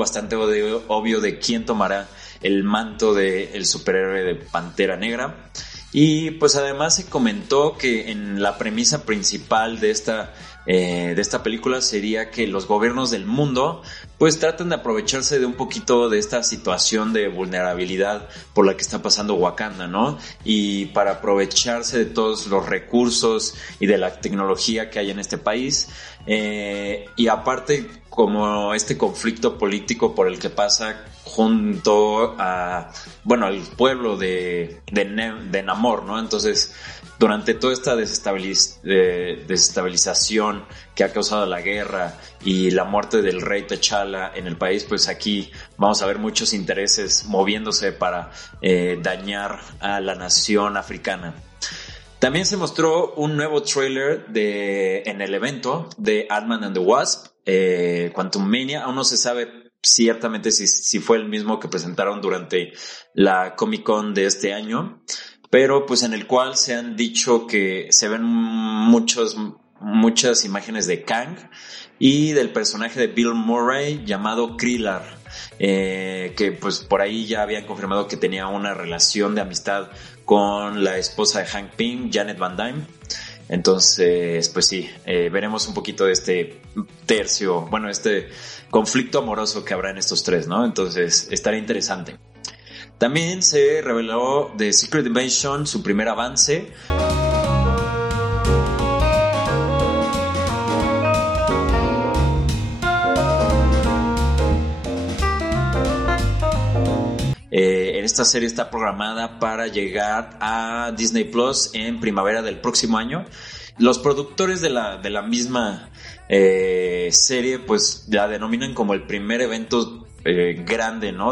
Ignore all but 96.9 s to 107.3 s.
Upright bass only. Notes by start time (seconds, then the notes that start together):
Already playing: D#2
97.10 C#2
97.44 C2
97.78 A#1
98.10 G#1
98.44 C2
98.79 A#1
99.13 G#1
99.46 C#2
99.80 D#2
100.14 F2
100.47 A2
100.81 G#2
101.15 F2
101.48 D#2
101.82 A#1
102.15 C#2
102.49 G#1
102.70 muted upright bass stroke
102.82 A#1
103.04 muted upright bass stroke
103.16 C#2
103.49 C2
103.83 A#1
104.17 C#2
104.51 D#2
104.84 F2
105.18 D2
105.51 C2
105.86 A#1
106.20 G1
106.53 G#1
106.87 A#1
107.20 C2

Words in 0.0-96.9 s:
Bastante obvio, de quién tomará el manto del superhéroe de Pantera Negra. Y pues además se comentó que en la premisa principal de esta eh, de esta película sería que los gobiernos del mundo pues tratan de aprovecharse de un poquito de esta situación de vulnerabilidad por la que está pasando Wakanda, ¿no? Y para aprovecharse de todos los recursos y de la tecnología que hay en este país. Eh, y aparte, como este conflicto político por el que pasa junto a, bueno, al pueblo de, de, Namor, ¿no? Entonces, durante toda esta desestabilización que ha causado la guerra y la muerte del rey T'Challa en el país, pues aquí vamos a ver muchos intereses moviéndose para eh, dañar a la nación africana. También se mostró un nuevo trailer de, en el evento de Ant-Man and the Wasp, eh, Quantum Mania. Aún no se sabe ciertamente si, si fue el mismo que presentaron durante la Comic Con de este año, pero pues en el cual se han dicho que se ven muchos, muchas imágenes de Kang y del personaje de Bill Murray llamado Krillar, eh, que pues por ahí ya habían confirmado que tenía una relación de amistad con la esposa de Hank Pym, Janet Van Dyne. Entonces, pues sí, eh, veremos un poquito de este tercio, bueno, este conflicto amoroso que habrá en estos tres, ¿no? Entonces, estará interesante. También se reveló de Secret Invasion su primer avance.